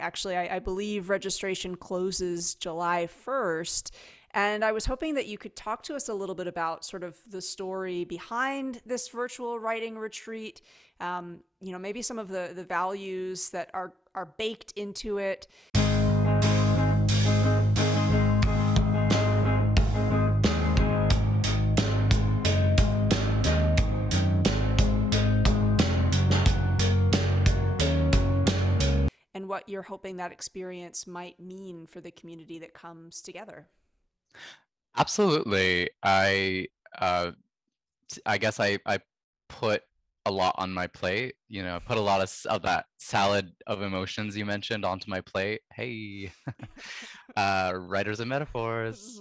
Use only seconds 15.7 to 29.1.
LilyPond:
<<
  \new Staff \with { instrumentName = "Clean electric guitar" } { \time 4/4 \key aes \mixolydian \tempo 4 = 90 <aes, ees aes c' ees' aes'>8. <aes c' ees' aes'>16 <aes, ees aes c' ees' aes'>8 <aes c' ees' aes'>8. <aes c' ees' aes'>16 <aes c' ees' aes'>8 <aes, ees aes c' ees' aes'>16 <aes c' ees' aes'>16 <aes c' ees' aes'>8 | <aes, ees aes c' ees' aes'>8. <aes c' ees' aes'>16 <aes, ees aes c' ees' aes'>8 <aes c' ees' aes'>8. <aes c' ees' aes'>16 <aes c' ees' aes'>8 <aes, ees aes c' ees' aes'>16 <aes c' ees' aes'>16 <aes, ees aes c' ees' aes'>8 | r8 ees8 c'8 aes8 ees'8 aes8 c'8 ees'8 | aes,8 ees8 c'8 aes8 ees'8 aes8 c'8 ges8 |
ges8 bes8 bes8 ges8 des'8 ges8 bes8 des'8 | }
  \new Staff \with { instrumentName = "Picked electric bass" } { \clef bass \time 4/4 \key aes \mixolydian aes,,8 aes,,8 aes,,8 aes,,8 aes,,4 aes,8 aes,,8 | aes,,8 aes,,8 aes,,8 aes,,8 aes,,8 aes,,8 ees,8 aes,,8 | aes,,8 aes,,8 aes,,4 ges,,8 aes,,8 aes,,8 ees,8 | aes,,8 ges,8 aes,,4 aes,,8 aes,,8 f,,8 ges,,8 |
ges,,8 ges,,8 ges,,4 ees,8 ges,,8 ges,,8 des,8 | }
  \new DrumStaff \with { instrumentName = "Drums" } \drummode { \time 4/4 hho4 hho4 hho4 hho4 | <hho bd>8 bd8 <hho sn>4 <hho bd>4 <hho sn>8 bd8 | <hh bd>8 hh8 <hh sn>8 <hh bd>8 hh8 <hh bd>8 <hh sn>8 <hh sn>8 | <hh bd>8 hh8 <hh sn>8 <hh bd>8 hh8 <hh bd>8 <hh sn>8 hh16 sn16 |
<hh bd>8 hh8 <hh sn>8 <hh bd>8 hh8 <hh bd>8 <hh sn>8 hh8 | }
>>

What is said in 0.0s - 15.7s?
Actually, I, I believe registration closes July 1st. And I was hoping that you could talk to us a little bit about sort of the story behind this virtual writing retreat. Um, you know, maybe some of the the values that are are baked into it,